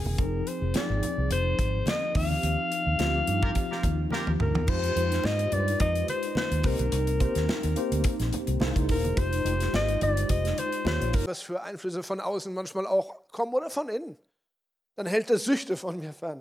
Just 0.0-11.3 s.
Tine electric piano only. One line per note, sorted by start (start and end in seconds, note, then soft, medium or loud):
0.00 0.20 D#3 medium
0.00 0.19 C4 medium
0.00 0.20 D4 medium
0.00 0.20 A4 medium
0.00 0.21 A#4 loud
0.18 0.58 F3 medium
0.18 0.58 C4 medium
0.18 0.59 D#4 medium
0.18 0.59 G#4 medium
0.74 1.53 F3 medium
0.74 1.53 C4 medium
0.74 1.53 D#4 medium
0.74 1.53 G#4 medium
2.15 2.84 F3 medium
2.15 2.84 C4 medium
2.15 2.84 D#4 medium
2.15 2.84 G4 medium
2.99 3.78 F3 medium
2.99 3.78 C4 medium
2.99 3.78 D#4 medium
2.99 3.07 F4 medium
3.07 3.81 G4 medium
4.68 4.88 G#3 medium
4.68 4.88 D#4 medium
4.68 4.88 F4 medium
4.68 4.88 G4 medium
4.68 4.88 C5 medium
4.95 5.35 G#3 medium
4.95 5.36 D#4 medium
4.95 5.36 F4 medium
4.95 5.36 G4 medium
4.95 5.36 C5 medium
5.52 6.30 G#3 medium
5.52 6.30 D#4 medium
5.52 6.30 F4 medium
5.52 6.31 G4 medium
5.52 5.60 B4 medium
5.60 6.34 C5 medium
6.64 7.10 A#3 medium
6.64 7.10 C4 medium
6.64 7.10 D#4 medium
6.64 7.10 G4 medium
6.64 7.11 C5 medium
7.20 7.60 A#3 medium
7.20 7.60 C4 medium
7.20 7.60 D#4 medium
7.20 7.60 G4 medium
7.20 7.60 C5 medium
7.76 8.54 A#3 medium
7.76 8.55 C4 medium
7.76 8.55 D#4 medium
7.76 8.55 G4 medium
7.76 8.55 C5 medium
8.60 9.06 A#3 loud
8.60 9.06 D#4 loud
8.60 9.07 E4 medium
8.60 9.07 G#4 medium
8.60 9.07 C5 loud
9.16 9.37 G#3 medium
9.16 9.37 D#4 medium
9.16 9.37 F4 medium
9.16 9.37 G4 medium
9.16 9.37 C5 medium
9.44 9.84 G#3 medium
9.44 9.85 D#4 medium
9.44 9.85 F4 medium
9.44 9.85 G4 medium
9.44 9.85 C5 medium
10.00 10.79 G#3 medium
10.00 10.79 D#4 medium
10.00 10.79 F4 medium
10.00 10.80 G4 medium
10.00 10.80 C5 medium
10.85 11.26 A#3 medium
10.85 11.26 D#4 medium
10.85 11.26 F4 medium
10.85 11.26 G4 medium
10.85 11.26 C#5 loud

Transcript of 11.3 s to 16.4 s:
was für Einflüsse von außen manchmal auch kommen oder von innen. Dann hält er Süchte von mir fern.